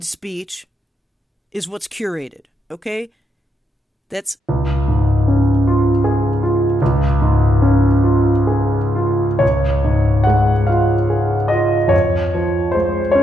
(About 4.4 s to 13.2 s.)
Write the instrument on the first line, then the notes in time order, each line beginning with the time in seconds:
grand piano
4.49 C#2
4.88 G#2
5.28 C#4
5.67 F4
6.04 G#4
6.43 F4
6.82 C#2
7.22 G#2
7.62 C#4
8.04 F4
8.47 G#4
8.96 F4
9.39 C#2 C#5
9.84 G#2
10.24 G#3 F#5
10.67 F4 F5
11.10 G#4
11.48 F4 D#5
11.88 F2 C#5
12.34 F3
12.72 G#3 C5
13.12 C#4 C#5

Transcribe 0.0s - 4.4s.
speech is what's curated, okay? That's